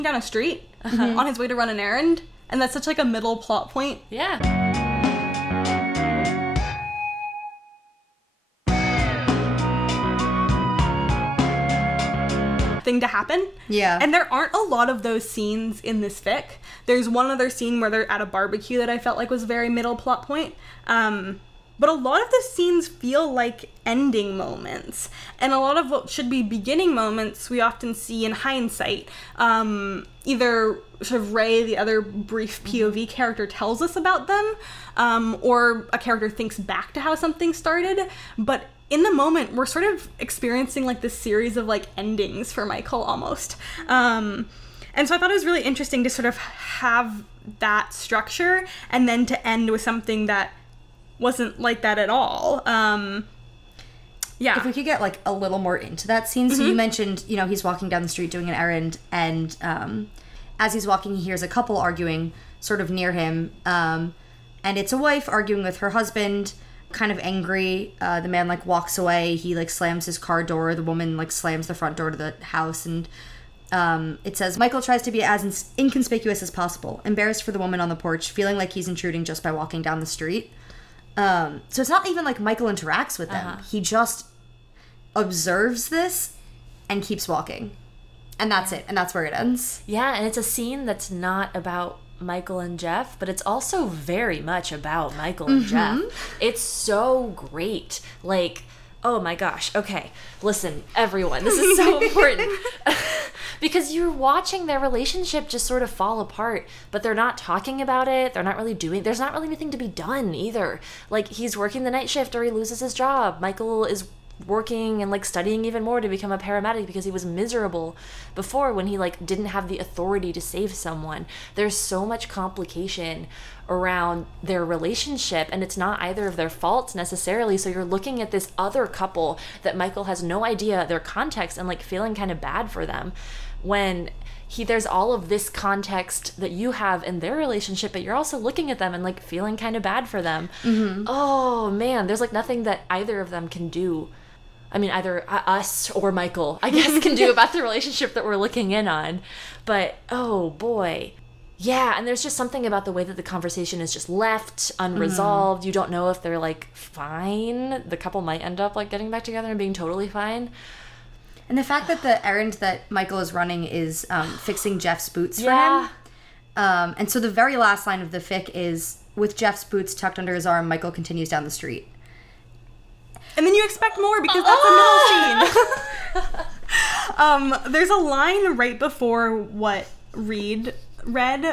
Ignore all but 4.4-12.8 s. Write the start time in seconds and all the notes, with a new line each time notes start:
Already playing: C#5
4.42 F#2 C#3 F#3 A#3 C#4 F#4 F#5 A#5 C#6, kick, closed hi-hat
4.72 C#2 F#3 A#3 C#4 F#4 G#5, closed hi-hat
5.02 F#2 C#3 F#3 A#3 C#4 F#4, snare, closed hi-hat
5.18 F#3 A#3 C#4 F#4
5.34 muted clean electric guitar stroke, closed hi-hat
5.48 F#2 F#3 A#3 C#4 F#4
5.65 F#5, snare, closed hi-hat
5.78 F#3 A#3 C#4 F#4
5.95 D#2 F5, closed hi-hat
6.09 F#3 A#3 C#4 F#4
6.23 F#2 C#3 F#3 A#3 C#4 F#4, closed hi-hat
6.29 F#5
6.39 F#3 A#3 C#4 F#4
6.56 kick, crash
6.60 G#5
8.66 B1 B2 F#3 B3 D#4 F#4 B4 D#5 F#5 D#6, kick, crash
8.97 G#1, muted clean electric guitar stroke, kick, snare, closed hi-hat
9.27 B1 B2 F#3 B3 D#4 F#4, snare, closed hi-hat
9.42 B3 D#4 F#4
9.57 F#3 B3 D#4 F#4 A#5, closed hi-hat
9.72 B3 D#4 F#4
9.89 B5, closed hi-hat
10.02 B1 B3 D#4 F#4
10.18 F#3 B3 D#4 F#4 C#6, closed hi-hat
10.48 C2 B2 F#3 B3 D#4 F#4 B5, kick, closed hi-hat
10.64 B3 D#4 F#4
10.78 C#2 C#3 F3 G#3 C#4 F4 C#5 F5 G#5 A#5 C#6, kick, closed hi-hat
11.09 A#1 G#5, muted clean electric guitar stroke, kick, closed hi-hat
11.38 C#2 C#3 F3 G#3 C#4 F4 F5, snare, closed hi-hat
11.53 G#3 C#4 F4
11.68 F3 G#3 C#4 F4, snare, closed hi-hat
11.84 G#3 C#4 F4
11.99 closed hi-hat
12.14 C#2 G#3 C#4 F4
12.29 F3 G#3 C#4 F4, closed hi-hat
12.59 F2 C#3 F3 G#3 C#4 F4, kick, snare, closed hi-hat
12.74 C#4 F4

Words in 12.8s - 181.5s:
thing to happen. Yeah. And there aren't a lot of those scenes in this fic. There's one other scene where they're at a barbecue that I felt like was very middle plot point. Um, but a lot of the scenes feel like ending moments. And a lot of what should be beginning moments we often see in hindsight. Um, either sort of Ray, the other brief POV character, tells us about them, um, or a character thinks back to how something started. But in the moment, we're sort of experiencing like this series of like endings for Michael almost. Um, and so I thought it was really interesting to sort of have that structure and then to end with something that wasn't like that at all. Um, yeah. if we could get like a little more into that scene so you mentioned you know he's walking down the street doing an errand and um, as he's walking he hears a couple arguing sort of near him um, and it's a wife arguing with her husband kind of angry uh, the man like walks away he like slams his car door the woman like slams the front door to the house and um, it says Michael tries to be as ins- inconspicuous as possible, embarrassed for the woman on the porch, feeling like he's intruding just by walking down the street. Um, so it's not even like Michael interacts with them; he just observes this and keeps walking, and that's it. And that's where it ends. Yeah, and it's a scene that's not about Michael and Geoff, but it's also very much about Michael and mm-hmm. Geoff. It's so great. Like, oh my gosh. Okay, listen, everyone, this is so important. because you're watching their relationship just sort of fall apart, but they're not talking about it. They're not really doing there's not really anything to be done either. Like he's working the night shift or he loses his job. Michael is working and like studying even more to become a paramedic because he was miserable before when he like didn't have the authority to save someone. There's so much complication around their relationship and it's not either of their faults necessarily. So you're looking at this other couple that Michael has no idea their context and like feeling kind of bad for them when he there's all of this context that you have in their relationship but you're also looking at them and like feeling kind of bad for them mm-hmm. oh man there's like nothing that either of them can do i mean either us or michael i guess can do about the relationship that we're looking in on but oh boy yeah and there's just something about the way that the conversation is just left unresolved you don't know if they're like fine the couple might end up like getting back together and being totally fine And the fact that the errand that Michael is running is um, fixing Geoff's boots for Yeah. him. Um, and so the very last line of the fic is with Geoff's boots tucked under his arm, Michael continues down the street. And then you expect more because that's a middle scene. um, there's a line right before what Reed read